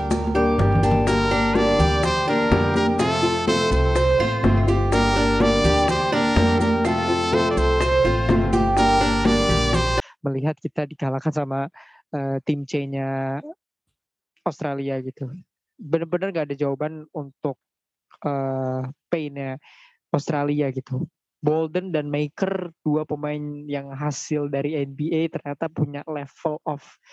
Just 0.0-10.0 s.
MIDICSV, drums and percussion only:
0, 0, Header, 1, 2, 480
1, 0, Start_track
1, 0, Key_signature, -2, "minor"
1, 0, Tempo, 481541
1, 1068, Time_signature, 4, 2, 24, 8
1, 9973, End_track
2, 0, Start_track
2, 0, Title_t, "Drums"
2, 107, Note_on_c, 9, 63, 97
2, 107, Note_on_c, 9, 70, 100
2, 109, Note_on_c, 9, 60, 72
2, 207, Note_off_c, 9, 63, 0
2, 207, Note_off_c, 9, 70, 0
2, 209, Note_off_c, 9, 60, 0
2, 269, Note_on_c, 9, 63, 67
2, 348, Note_on_c, 9, 70, 30
2, 368, Note_off_c, 9, 63, 0
2, 448, Note_off_c, 9, 70, 0
2, 587, Note_on_c, 9, 60, 36
2, 587, Note_on_c, 9, 61, 91
2, 589, Note_on_c, 9, 64, 104
2, 593, Note_on_c, 9, 70, 31
2, 687, Note_off_c, 9, 60, 0
2, 687, Note_off_c, 9, 61, 0
2, 689, Note_off_c, 9, 64, 0
2, 692, Note_off_c, 9, 70, 0
2, 750, Note_on_c, 9, 64, 104
2, 827, Note_on_c, 9, 60, 32
2, 831, Note_on_c, 9, 70, 63
2, 850, Note_off_c, 9, 64, 0
2, 909, Note_on_c, 9, 64, 94
2, 927, Note_off_c, 9, 60, 0
2, 931, Note_off_c, 9, 70, 0
2, 1009, Note_off_c, 9, 64, 0
2, 1067, Note_on_c, 9, 60, 76
2, 1070, Note_on_c, 9, 70, 96
2, 1071, Note_on_c, 9, 63, 38
2, 1167, Note_off_c, 9, 60, 0
2, 1170, Note_off_c, 9, 63, 0
2, 1170, Note_off_c, 9, 70, 0
2, 1310, Note_on_c, 9, 70, 26
2, 1314, Note_on_c, 9, 63, 34
2, 1409, Note_off_c, 9, 70, 0
2, 1413, Note_off_c, 9, 63, 0
2, 1547, Note_on_c, 9, 63, 98
2, 1547, Note_on_c, 9, 70, 31
2, 1548, Note_on_c, 9, 60, 64
2, 1647, Note_off_c, 9, 63, 0
2, 1647, Note_off_c, 9, 70, 0
2, 1648, Note_off_c, 9, 60, 0
2, 1788, Note_on_c, 9, 70, 70
2, 1791, Note_on_c, 9, 60, 32
2, 1792, Note_on_c, 9, 63, 30
2, 1792, Note_on_c, 9, 64, 72
2, 1888, Note_off_c, 9, 70, 0
2, 1890, Note_off_c, 9, 60, 0
2, 1892, Note_off_c, 9, 63, 0
2, 1892, Note_off_c, 9, 64, 0
2, 2025, Note_on_c, 9, 70, 98
2, 2027, Note_on_c, 9, 60, 79
2, 2027, Note_on_c, 9, 63, 28
2, 2027, Note_on_c, 9, 64, 67
2, 2124, Note_off_c, 9, 70, 0
2, 2126, Note_off_c, 9, 60, 0
2, 2126, Note_off_c, 9, 63, 0
2, 2126, Note_off_c, 9, 64, 0
2, 2268, Note_on_c, 9, 63, 37
2, 2268, Note_on_c, 9, 70, 29
2, 2269, Note_on_c, 9, 60, 35
2, 2367, Note_off_c, 9, 70, 0
2, 2368, Note_off_c, 9, 63, 0
2, 2369, Note_off_c, 9, 60, 0
2, 2506, Note_on_c, 9, 70, 28
2, 2507, Note_on_c, 9, 63, 82
2, 2509, Note_on_c, 9, 60, 79
2, 2509, Note_on_c, 9, 61, 88
2, 2606, Note_off_c, 9, 63, 0
2, 2606, Note_off_c, 9, 70, 0
2, 2609, Note_off_c, 9, 60, 0
2, 2609, Note_off_c, 9, 61, 0
2, 2747, Note_on_c, 9, 63, 83
2, 2749, Note_on_c, 9, 60, 28
2, 2749, Note_on_c, 9, 70, 58
2, 2846, Note_off_c, 9, 63, 0
2, 2849, Note_off_c, 9, 60, 0
2, 2849, Note_off_c, 9, 70, 0
2, 2985, Note_on_c, 9, 70, 104
2, 2987, Note_on_c, 9, 63, 40
2, 2989, Note_on_c, 9, 60, 68
2, 3085, Note_off_c, 9, 70, 0
2, 3087, Note_off_c, 9, 63, 0
2, 3088, Note_off_c, 9, 60, 0
2, 3225, Note_on_c, 9, 70, 29
2, 3226, Note_on_c, 9, 60, 35
2, 3226, Note_on_c, 9, 63, 34
2, 3325, Note_off_c, 9, 63, 0
2, 3325, Note_off_c, 9, 70, 0
2, 3326, Note_off_c, 9, 60, 0
2, 3466, Note_on_c, 9, 60, 64
2, 3466, Note_on_c, 9, 70, 29
2, 3469, Note_on_c, 9, 63, 68
2, 3565, Note_off_c, 9, 60, 0
2, 3566, Note_off_c, 9, 70, 0
2, 3568, Note_off_c, 9, 63, 0
2, 3706, Note_on_c, 9, 60, 32
2, 3707, Note_on_c, 9, 70, 80
2, 3711, Note_on_c, 9, 63, 32
2, 3806, Note_off_c, 9, 60, 0
2, 3807, Note_off_c, 9, 70, 0
2, 3811, Note_off_c, 9, 63, 0
2, 3945, Note_on_c, 9, 60, 74
2, 3946, Note_on_c, 9, 70, 99
2, 3949, Note_on_c, 9, 63, 33
2, 4045, Note_off_c, 9, 60, 0
2, 4046, Note_off_c, 9, 70, 0
2, 4048, Note_off_c, 9, 63, 0
2, 4186, Note_on_c, 9, 70, 29
2, 4190, Note_on_c, 9, 63, 33
2, 4285, Note_off_c, 9, 70, 0
2, 4289, Note_off_c, 9, 63, 0
2, 4424, Note_on_c, 9, 70, 33
2, 4425, Note_on_c, 9, 60, 76
2, 4425, Note_on_c, 9, 61, 90
2, 4426, Note_on_c, 9, 63, 83
2, 4524, Note_off_c, 9, 70, 0
2, 4525, Note_off_c, 9, 60, 0
2, 4525, Note_off_c, 9, 61, 0
2, 4526, Note_off_c, 9, 63, 0
2, 4664, Note_on_c, 9, 70, 64
2, 4665, Note_on_c, 9, 60, 32
2, 4764, Note_off_c, 9, 60, 0
2, 4764, Note_off_c, 9, 70, 0
2, 4903, Note_on_c, 9, 63, 35
2, 4907, Note_on_c, 9, 60, 75
2, 4907, Note_on_c, 9, 70, 106
2, 5003, Note_off_c, 9, 63, 0
2, 5006, Note_off_c, 9, 60, 0
2, 5007, Note_off_c, 9, 70, 0
2, 5144, Note_on_c, 9, 63, 29
2, 5148, Note_on_c, 9, 70, 24
2, 5244, Note_off_c, 9, 63, 0
2, 5248, Note_off_c, 9, 70, 0
2, 5384, Note_on_c, 9, 63, 99
2, 5386, Note_on_c, 9, 70, 31
2, 5387, Note_on_c, 9, 60, 58
2, 5483, Note_off_c, 9, 63, 0
2, 5485, Note_off_c, 9, 70, 0
2, 5487, Note_off_c, 9, 60, 0
2, 5626, Note_on_c, 9, 60, 27
2, 5626, Note_on_c, 9, 63, 33
2, 5626, Note_on_c, 9, 64, 76
2, 5627, Note_on_c, 9, 70, 79
2, 5725, Note_off_c, 9, 63, 0
2, 5725, Note_off_c, 9, 64, 0
2, 5726, Note_off_c, 9, 60, 0
2, 5727, Note_off_c, 9, 70, 0
2, 5862, Note_on_c, 9, 60, 78
2, 5866, Note_on_c, 9, 70, 90
2, 5868, Note_on_c, 9, 63, 34
2, 5868, Note_on_c, 9, 64, 61
2, 5962, Note_off_c, 9, 60, 0
2, 5965, Note_off_c, 9, 70, 0
2, 5968, Note_off_c, 9, 63, 0
2, 5968, Note_off_c, 9, 64, 0
2, 6103, Note_on_c, 9, 60, 33
2, 6108, Note_on_c, 9, 63, 36
2, 6110, Note_on_c, 9, 70, 30
2, 6203, Note_off_c, 9, 60, 0
2, 6208, Note_off_c, 9, 63, 0
2, 6210, Note_off_c, 9, 70, 0
2, 6345, Note_on_c, 9, 60, 75
2, 6345, Note_on_c, 9, 61, 89
2, 6348, Note_on_c, 9, 63, 85
2, 6350, Note_on_c, 9, 70, 32
2, 6445, Note_off_c, 9, 60, 0
2, 6445, Note_off_c, 9, 61, 0
2, 6447, Note_off_c, 9, 63, 0
2, 6450, Note_off_c, 9, 70, 0
2, 6584, Note_on_c, 9, 60, 33
2, 6587, Note_on_c, 9, 70, 70
2, 6589, Note_on_c, 9, 63, 77
2, 6683, Note_off_c, 9, 60, 0
2, 6687, Note_off_c, 9, 70, 0
2, 6689, Note_off_c, 9, 63, 0
2, 6824, Note_on_c, 9, 60, 72
2, 6826, Note_on_c, 9, 70, 99
2, 6828, Note_on_c, 9, 63, 40
2, 6924, Note_off_c, 9, 60, 0
2, 6926, Note_off_c, 9, 70, 0
2, 6928, Note_off_c, 9, 63, 0
2, 7065, Note_on_c, 9, 63, 30
2, 7066, Note_on_c, 9, 60, 31
2, 7066, Note_on_c, 9, 70, 27
2, 7164, Note_off_c, 9, 63, 0
2, 7165, Note_off_c, 9, 60, 0
2, 7166, Note_off_c, 9, 70, 0
2, 7301, Note_on_c, 9, 60, 60
2, 7304, Note_on_c, 9, 70, 31
2, 7305, Note_on_c, 9, 63, 72
2, 7401, Note_off_c, 9, 60, 0
2, 7404, Note_off_c, 9, 70, 0
2, 7405, Note_off_c, 9, 63, 0
2, 7541, Note_on_c, 9, 60, 29
2, 7546, Note_on_c, 9, 70, 76
2, 7547, Note_on_c, 9, 63, 32
2, 7641, Note_off_c, 9, 60, 0
2, 7646, Note_off_c, 9, 70, 0
2, 7647, Note_off_c, 9, 63, 0
2, 7778, Note_on_c, 9, 60, 78
2, 7784, Note_on_c, 9, 63, 29
2, 7787, Note_on_c, 9, 70, 97
2, 7878, Note_off_c, 9, 60, 0
2, 7884, Note_off_c, 9, 63, 0
2, 7887, Note_off_c, 9, 70, 0
2, 8027, Note_on_c, 9, 63, 34
2, 8029, Note_on_c, 9, 70, 29
2, 8127, Note_off_c, 9, 63, 0
2, 8129, Note_off_c, 9, 70, 0
2, 8261, Note_on_c, 9, 60, 77
2, 8261, Note_on_c, 9, 61, 100
2, 8265, Note_on_c, 9, 63, 89
2, 8268, Note_on_c, 9, 70, 29
2, 8360, Note_off_c, 9, 60, 0
2, 8360, Note_off_c, 9, 61, 0
2, 8364, Note_off_c, 9, 63, 0
2, 8367, Note_off_c, 9, 70, 0
2, 8500, Note_on_c, 9, 60, 32
2, 8504, Note_on_c, 9, 70, 71
2, 8507, Note_on_c, 9, 63, 73
2, 8600, Note_off_c, 9, 60, 0
2, 8603, Note_off_c, 9, 70, 0
2, 8607, Note_off_c, 9, 63, 0
2, 8738, Note_on_c, 9, 60, 71
2, 8747, Note_on_c, 9, 70, 93
2, 8838, Note_off_c, 9, 60, 0
2, 8847, Note_off_c, 9, 70, 0
2, 8988, Note_on_c, 9, 63, 32
2, 8990, Note_on_c, 9, 70, 26
2, 9088, Note_off_c, 9, 63, 0
2, 9090, Note_off_c, 9, 70, 0
2, 9221, Note_on_c, 9, 60, 66
2, 9225, Note_on_c, 9, 63, 100
2, 9231, Note_on_c, 9, 70, 27
2, 9321, Note_off_c, 9, 60, 0
2, 9325, Note_off_c, 9, 63, 0
2, 9331, Note_off_c, 9, 70, 0
2, 9461, Note_on_c, 9, 60, 31
2, 9465, Note_on_c, 9, 63, 30
2, 9465, Note_on_c, 9, 64, 83
2, 9470, Note_on_c, 9, 70, 66
2, 9561, Note_off_c, 9, 60, 0
2, 9565, Note_off_c, 9, 63, 0
2, 9565, Note_off_c, 9, 64, 0
2, 9570, Note_off_c, 9, 70, 0
2, 9699, Note_on_c, 9, 60, 76
2, 9702, Note_on_c, 9, 63, 28
2, 9702, Note_on_c, 9, 64, 59
2, 9707, Note_on_c, 9, 70, 87
2, 9798, Note_off_c, 9, 60, 0
2, 9802, Note_off_c, 9, 63, 0
2, 9802, Note_off_c, 9, 64, 0
2, 9807, Note_off_c, 9, 70, 0
2, 9940, Note_on_c, 9, 60, 35
2, 9973, Note_off_c, 9, 60, 0
2, 9973, End_track
0, 0, End_of_file